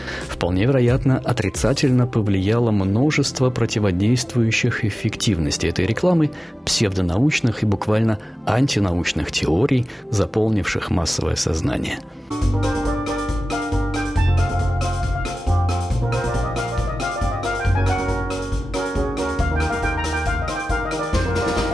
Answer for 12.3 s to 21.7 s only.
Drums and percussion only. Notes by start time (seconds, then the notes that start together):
12.31 closed hi-hat
12.41 kick, closed hi-hat
12.63 cross-stick, closed hi-hat
12.75 closed hi-hat
12.85 kick, closed hi-hat
13.06 cross-stick, closed hi-hat
13.18 closed hi-hat
13.29 kick, closed hi-hat
13.50 cross-stick, closed hi-hat
13.61 closed hi-hat
13.72 kick, closed hi-hat
13.94 cross-stick, closed hi-hat
14.05 closed hi-hat
14.16 kick, closed hi-hat
14.37 cross-stick, closed hi-hat
14.49 closed hi-hat
14.59 kick, closed hi-hat
14.81 cross-stick, closed hi-hat
14.93 closed hi-hat
15.03 kick, closed hi-hat
15.25 cross-stick, closed hi-hat
15.37 closed hi-hat
15.47 kick, closed hi-hat
15.69 cross-stick, closed hi-hat
15.80 closed hi-hat
15.90 kick, closed hi-hat
16.12 cross-stick, closed hi-hat
16.24 closed hi-hat
16.34 kick, closed hi-hat
16.56 cross-stick, closed hi-hat
16.68 closed hi-hat
16.78 kick, closed hi-hat
17.00 cross-stick, closed hi-hat
17.11 closed hi-hat
17.21 kick, closed hi-hat
17.43 cross-stick, closed hi-hat
17.55 closed hi-hat
17.65 kick, closed hi-hat
17.86 cross-stick, closed hi-hat
17.98 closed hi-hat
18.08 kick, closed hi-hat
18.30 cross-stick, closed hi-hat
18.42 closed hi-hat
18.52 kick, closed hi-hat
18.74 cross-stick, closed hi-hat
18.85 closed hi-hat
18.95 kick, closed hi-hat
19.17 cross-stick, closed hi-hat
19.29 closed hi-hat
19.39 kick, closed hi-hat
19.60 cross-stick, closed hi-hat
19.72 closed hi-hat
19.82 kick, closed hi-hat
20.04 cross-stick, closed hi-hat
20.16 closed hi-hat
20.25 kick, closed hi-hat
20.48 cross-stick, closed hi-hat
20.59 closed hi-hat
20.69 kick, closed hi-hat
20.91 cross-stick, closed hi-hat
21.03 closed hi-hat
21.13 kick, snare
21.35 snare
21.46 snare
21.56 kick, snare